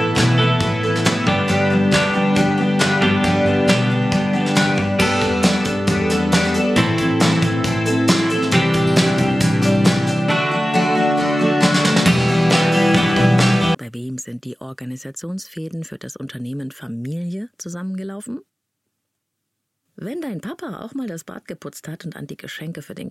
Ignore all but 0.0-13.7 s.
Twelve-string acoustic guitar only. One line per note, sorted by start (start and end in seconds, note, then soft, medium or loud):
0.00 0.16 B3 soft
0.00 0.16 E4 soft
0.00 0.17 A4 medium
0.15 0.38 A2 medium
0.15 0.38 E3 medium
0.15 0.39 B3 medium
0.15 0.39 E4 medium
0.15 0.38 A4 medium
0.39 0.61 E4 medium
0.39 0.61 A4 soft
0.43 0.61 B3 soft
0.60 0.82 E3 medium
0.60 0.83 B3 medium
0.60 0.84 E4 medium
0.60 0.82 A4 medium
0.83 1.05 B3 soft
0.83 1.05 E4 soft
0.83 1.05 A4 medium
1.05 1.27 A2 medium
1.05 1.27 E3 medium
1.05 1.28 B3 medium
1.05 1.27 E4 medium
1.05 1.26 A4 medium
1.27 1.47 G3 soft
1.27 1.48 B3 soft
1.27 1.48 D4 medium
1.27 1.48 G4 medium
1.48 1.70 G2 medium
1.48 1.70 D3 medium
1.48 1.70 G3 medium
1.48 1.71 B3 medium
1.48 1.70 D4 medium
1.48 1.69 G4 medium
1.70 1.91 G3 soft
1.70 1.92 B3 soft
1.70 1.92 D4 soft
1.70 1.92 G4 medium
1.91 2.14 G2 medium
1.91 2.14 D3 medium
1.91 2.14 G3 medium
1.91 2.14 B3 medium
1.91 2.13 D4 medium
1.91 2.12 G4 medium
2.13 2.34 G3 soft
2.13 2.34 B3 soft
2.13 2.36 D4 medium
2.13 2.36 G4 medium
2.35 2.58 G3 medium
2.35 2.58 B3 medium
2.35 2.57 D4 medium
2.35 2.56 G4 medium
2.58 2.79 G3 soft
2.58 2.79 B3 soft
2.58 2.80 D4 soft
2.58 2.80 G4 medium
2.79 3.02 G2 medium
2.79 3.02 D3 medium
2.79 3.02 G3 medium
2.79 3.02 B3 medium
2.79 3.01 D4 medium
2.79 3.01 G4 medium
3.02 3.24 G3 soft
3.02 3.24 B3 soft
3.02 3.24 D4 medium
3.02 3.24 G4 medium
3.23 3.46 G2 medium
3.23 3.46 D3 medium
3.23 3.47 G3 medium
3.23 3.47 B3 medium
3.23 3.46 D4 medium
3.23 3.45 G4 medium
3.46 3.67 G3 soft
3.46 3.67 B3 soft
3.46 3.68 D4 soft
3.46 3.68 G4 soft
3.67 3.90 G2 medium
3.67 3.90 D3 medium
3.67 3.90 G3 medium
3.67 3.90 B3 medium
3.67 3.89 D4 medium
3.67 3.89 G4 medium
3.90 4.11 G3 soft
3.90 4.12 B3 soft
3.90 4.13 D4 soft
3.90 4.12 G4 soft
4.12 4.34 G3 medium
4.12 4.35 B3 medium
4.12 4.33 D4 medium
4.12 4.32 G4 medium
4.33 4.55 G3 soft
4.33 4.56 B3 soft
4.33 4.56 D4 soft
4.33 4.56 G4 medium
4.55 4.78 G2 medium
4.55 4.78 D3 medium
4.55 4.78 G3 medium
4.55 4.76 B3 medium
4.55 4.76 D4 medium
4.55 4.74 G4 medium
4.76 4.98 G3 soft
4.76 4.99 B3 soft
4.76 5.00 D4 soft
4.76 4.99 G4 medium
5.00 5.22 G3 medium
5.00 5.22 B3 medium
5.00 5.21 D4 medium
5.00 5.20 A4 medium
5.21 5.43 B3 soft
5.21 5.44 D4 medium
5.21 5.44 A4 medium
5.44 5.66 G3 medium
5.44 5.66 B3 medium
5.44 5.64 D4 medium
5.44 5.63 A4 medium
5.64 5.87 B3 soft
5.64 5.88 D4 soft
5.64 5.87 A4 soft
5.87 6.10 G3 medium
5.87 6.10 B3 medium
5.87 6.11 D4 medium
5.87 6.09 A4 medium
6.10 6.31 B3 soft
6.10 6.33 D4 soft
6.10 6.32 A4 medium
6.32 6.54 G3 medium
6.32 6.55 B3 medium
6.32 6.55 D4 medium
6.32 6.53 A4 medium
6.54 6.77 B3 soft
6.54 6.77 D4 medium
6.54 6.76 A4 medium
6.77 6.99 A2 medium
6.77 6.99 E3 medium
6.77 6.99 C4 medium
6.77 6.99 E4 medium
6.77 6.97 A4 medium
6.99 7.21 C4 soft
6.99 7.21 E4 medium
6.99 7.21 A4 medium
7.20 7.42 A2 medium
7.20 7.43 E3 medium
7.20 7.43 C4 medium
7.20 7.42 E4 medium
7.20 7.41 A4 loud
7.42 7.65 C4 soft
7.42 7.65 E4 soft
7.42 7.64 A4 medium
7.65 7.87 E3 medium
7.65 7.87 C4 medium
7.65 7.86 E4 medium
7.65 7.84 A4 medium
7.85 8.08 C4 soft
7.85 8.08 E4 medium
7.85 8.08 A4 medium
8.08 8.30 A2 medium
8.08 8.30 E3 medium
8.08 8.31 C4 medium
8.08 8.31 E4 medium
8.08 8.29 A4 loud
8.31 8.53 C4 soft
8.31 8.53 E4 soft
8.31 8.53 A4 medium
8.52 8.75 C3 medium
8.52 8.75 E3 medium
8.52 8.75 G3 medium
8.52 8.75 D4 medium
8.52 8.74 G4 medium
8.75 8.97 G3 soft
8.75 8.97 D4 soft
8.75 8.97 G4 medium
8.97 9.19 C3 medium
8.97 9.20 E3 medium
8.97 9.19 G3 medium
8.97 9.20 D4 medium
8.97 9.19 G4 medium
9.20 9.41 G3 soft
9.20 9.42 D4 medium
9.20 9.42 G4 medium
9.41 9.63 E3 medium
9.41 9.63 G3 medium
9.41 9.63 D4 medium
9.41 9.60 G4 medium
9.62 9.84 G3 medium
9.62 9.84 D4 soft
9.62 9.84 G4 medium
9.84 10.07 C3 medium
9.84 10.07 E3 medium
9.84 10.07 G3 medium
9.84 10.07 D4 medium
9.84 10.05 G4 loud
10.06 10.29 G3 soft
10.06 10.29 D4 medium
10.06 10.28 G4 medium
10.28 10.51 D3 medium
10.28 10.51 A3 medium
10.28 10.52 D4 medium
10.28 10.50 F#4 medium
10.51 10.73 A3 soft
10.51 10.73 D4 medium
10.51 10.73 F#4 medium
10.74 10.95 D3 medium
10.74 10.96 A3 medium
10.74 10.96 D4 medium
10.74 10.94 F#4 loud
10.95 11.17 A3 soft
10.95 11.18 D4 medium
10.95 11.17 F#4 medium
11.17 11.39 D3 medium
11.17 11.40 A3 medium
11.17 11.40 D4 medium
11.17 11.38 F#4 medium
11.39 11.61 A3 medium
11.39 11.61 D4 medium
11.39 11.61 F#4 medium
11.61 11.83 D3 medium
11.61 11.84 A3 medium
11.61 11.84 D4 medium
11.61 11.83 F#4 loud
11.84 12.07 A3 medium
11.84 12.07 D4 medium
11.84 12.06 F#4 medium
12.07 12.28 E2 medium
12.07 12.28 B2 medium
12.07 12.29 E3 medium
12.07 12.29 G3 medium
12.07 12.28 B3 medium
12.07 12.27 E4 medium
12.28 12.49 E3 soft
12.28 12.51 G3 medium
12.28 12.51 B3 soft
12.28 12.50 E4 medium
12.51 12.72 E3 medium
12.51 12.73 G3 medium
12.51 12.73 B3 medium
12.51 12.72 E4 medium
12.74 12.96 E3 soft
12.74 12.96 G3 soft
12.74 12.95 B3 medium
12.74 12.95 E4 medium
12.96 13.17 E2 medium
12.96 13.17 B2 medium
12.96 13.18 E3 medium
12.96 13.18 G3 medium
12.96 13.17 B3 loud
12.96 13.16 E4 medium
13.17 13.37 E3 medium
13.17 13.39 G3 medium
13.17 13.39 B3 medium
13.17 13.38 E4 medium
13.38 13.60 E3 medium
13.38 13.61 G3 medium
13.38 13.61 B3 medium
13.38 13.62 E4 medium
13.63 13.75 E3 soft
13.63 13.75 G3 medium
13.63 13.75 B3 medium
13.63 13.75 E4 medium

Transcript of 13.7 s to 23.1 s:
Bei wem sind die Organisationsfäden für das Unternehmen Familie zusammengelaufen? Wenn dein Papa auch mal das Bad geputzt hat und an die Geschenke für den